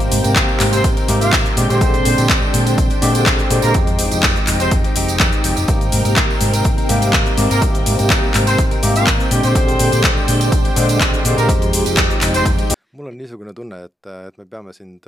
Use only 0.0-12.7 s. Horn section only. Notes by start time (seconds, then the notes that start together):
0.73 C4 C5
1.21 F4 F5
1.70 C4 C5
3.63 A#3 A#4
4.60 C4 C5
7.50 A#3 A#4
8.47 C4 C5
8.95 F4 F5
9.44 C4 C5
11.38 A#3 A#4
12.34 C4 C5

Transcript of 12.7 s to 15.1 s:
Mul on niisugune tunne, et, et me peame sind